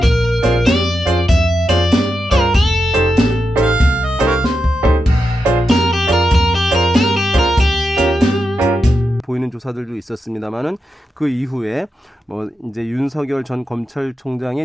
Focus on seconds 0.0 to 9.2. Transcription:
0.03 0.41 A#1 medium
0.03 0.68 A#4 medium
0.03 kick loud
0.03 closed hi-hat medium
0.43 0.65 A#1 medium
0.43 0.55 D4 medium
0.43 0.55 F4 medium
0.43 0.55 G#4 medium
0.43 0.55 C5 medium
0.43 snare soft
0.43 closed hi-hat medium
0.66 1.04 F2 medium
0.66 1.25 D5 medium
0.66 snare loud
0.66 closed hi-hat medium
1.05 1.28 F2 medium
1.05 1.17 D4 medium
1.05 1.18 F4 medium
1.05 1.18 G#4 medium
1.05 1.18 C5 medium
1.05 closed hi-hat medium
1.29 1.66 F2 medium
1.29 1.66 E5 medium
1.29 kick loud
1.29 snare soft
1.29 closed hi-hat medium
1.68 1.90 F2 medium
1.68 1.80 D4 medium
1.68 1.80 F4 medium
1.68 1.80 G#4 medium
1.68 1.81 C5 medium
1.68 2.31 D5 medium
1.68 snare soft
1.68 closed hi-hat medium
1.92 2.29 G2 medium
1.92 snare loud
1.92 closed hi-hat medium
2.31 2.53 G2 medium
2.31 2.43 D4 medium
2.31 2.43 F4 medium
2.31 2.43 G#4 medium
2.31 2.53 A#4 medium
2.31 2.43 C5 medium
2.31 kick medium
2.31 closed hi-hat medium
2.54 2.92 F1 medium
2.54 4.39 A4 medium
2.54 kick loud
2.54 closed hi-hat medium
2.93 3.16 F1 medium
2.93 3.06 D#4 medium
2.93 3.06 G4 medium
2.93 3.06 A4 medium
2.93 3.06 C5 medium
2.93 closed hi-hat medium
3.17 3.55 A1 medium
3.17 snare loud
3.17 closed hi-hat medium
3.56 3.79 A1 medium
3.56 3.68 D#4 medium
3.56 3.68 G4 medium
3.56 3.68 A4 medium
3.56 3.68 C5 medium
3.56 closed hi-hat medium
3.62 4.06 F5 medium
3.80 4.17 C2 medium
3.80 kick loud
3.80 snare soft
3.80 closed hi-hat medium
4.04 4.23 D#5 medium
4.19 4.42 C2 medium
4.19 4.31 D#4 medium
4.19 4.31 G4 medium
4.19 4.32 A4 medium
4.19 4.32 C5 medium
4.19 snare soft
4.19 closed hi-hat medium
4.27 4.34 A#4 medium
4.27 4.33 C#5 medium
4.27 4.47 F5 medium
4.43 4.80 D2 medium
4.43 4.94 C5 medium
4.43 snare medium
4.64 kick medium
4.83 5.05 D2 medium
4.83 4.95 D#4 medium
4.83 4.94 G4 medium
4.83 4.95 A4 medium
4.83 4.95 C5 medium
4.83 kick loud
5.06 5.43 A#1 medium
5.06 kick loud
5.06 crash medium
5.45 5.67 A#1 medium
5.45 5.57 D4 medium
5.45 5.57 F4 medium
5.45 5.57 G#4 medium
5.45 5.57 C5 medium
5.45 closed hi-hat medium
5.69 6.06 F2 medium
5.69 5.90 A#4 medium
5.69 snare loud
5.69 closed hi-hat medium
5.93 6.12 G4 medium
6.07 6.31 F2 medium
6.07 6.20 D4 medium
6.07 6.20 F4 medium
6.07 6.20 G#4 medium
6.07 6.20 D5 medium
6.07 closed hi-hat medium
6.13 6.32 A#4 medium
6.31 6.69 F2 medium
6.31 6.54 A#4 medium
6.31 kick loud
6.31 snare soft
6.31 closed hi-hat medium
6.55 6.74 G4 medium
6.71 6.93 F2 medium
6.71 6.83 D4 medium
6.71 6.83 F4 medium
6.71 6.83 G#4 medium
6.71 6.83 C5 medium
6.71 closed hi-hat medium
6.75 6.95 A#4 medium
6.94 7.32 G2 medium
6.94 7.16 A#4 medium
6.94 snare loud
6.94 closed hi-hat medium
7.17 7.37 G4 medium
7.33 7.56 D2 medium
7.33 7.46 D4 medium
7.33 7.46 F4 medium
7.33 7.46 G#4 medium
7.33 7.46 C5 medium
7.33 kick medium
7.33 closed hi-hat medium
7.39 7.58 A#4 medium
7.57 7.95 D#2 medium
7.57 9.20 G4 loud
7.57 kick loud
7.57 closed hi-hat medium
7.97 8.20 D#2 medium
7.97 8.09 C#4 medium
7.97 8.09 F4 medium
7.97 8.09 G4 medium
7.97 8.09 A#4 medium
7.97 snare soft
7.97 closed hi-hat medium
8.21 8.58 G2 medium
8.21 snare loud
8.21 closed hi-hat medium
8.58 8.82 G2 medium
8.58 8.71 C#4 medium
8.58 8.71 F4 medium
8.58 8.71 G4 medium
8.58 8.71 A#4 medium
8.58 closed hi-hat medium
8.84 9.20 A#2 medium
8.84 kick loud
8.84 snare soft
8.84 closed hi-hat medium

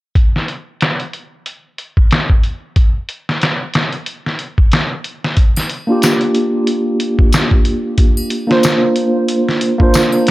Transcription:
0.15 kick medium
0.15 closed hi-hat medium
0.36 snare soft
0.48 closed hi-hat medium
0.81 snare medium
0.81 closed hi-hat medium
1.00 closed hi-hat soft
1.13 closed hi-hat medium
1.46 closed hi-hat medium
1.78 closed hi-hat medium
1.97 kick medium
2.11 snare loud
2.11 closed hi-hat medium
2.30 kick medium
2.43 closed hi-hat medium
2.76 kick medium
2.76 closed hi-hat medium
3.09 closed hi-hat medium
3.29 snare soft
3.41 snare medium
3.41 closed hi-hat medium
3.74 snare medium
3.74 closed hi-hat medium
3.92 closed hi-hat soft
4.06 closed hi-hat medium
4.26 snare soft
4.39 closed hi-hat medium
4.58 kick medium
4.72 snare loud
4.72 closed hi-hat medium
5.04 closed hi-hat medium
5.24 snare soft
5.37 kick medium
5.37 closed hi-hat medium
5.57 snare soft
5.57 triangle medium
5.70 closed hi-hat medium
5.87 8.44 A#3 medium
5.87 8.45 D4 medium
5.87 8.46 F4 medium
5.92 8.47 G4 medium
6.02 snare loud
6.02 closed hi-hat medium
6.02 tambourine medium
6.21 closed hi-hat soft
6.35 closed hi-hat medium
6.67 closed hi-hat medium
7.00 closed hi-hat medium
7.19 kick medium
7.33 snare loud
7.33 closed hi-hat medium
7.33 tambourine medium
7.51 kick medium
7.65 closed hi-hat medium
7.98 kick medium
7.98 closed hi-hat medium
8.17 triangle medium
8.30 closed hi-hat medium
8.47 9.74 A#3 medium
8.47 9.75 D4 medium
8.47 9.76 F4 medium
8.47 snare soft
8.52 9.77 C5 medium
8.63 snare loud
8.63 closed hi-hat medium
8.63 tambourine medium
8.96 closed hi-hat medium
9.28 closed hi-hat medium
9.49 snare soft
9.61 closed hi-hat medium
9.78 10.31 A#3 medium
9.78 10.31 D4 medium
9.78 10.31 F4 medium
9.78 kick medium
9.83 10.31 C5 medium
9.94 snare loud
9.94 closed hi-hat medium
9.94 tambourine medium
10.12 triangle medium
10.27 closed hi-hat medium

